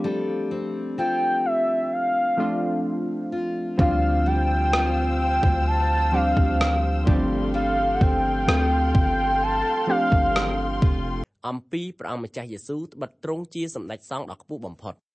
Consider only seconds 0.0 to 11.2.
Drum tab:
SD |----------------|----r-------r---|----r-------r---|
BD |----------------|o------o---o--o-|--o---o----o--o-|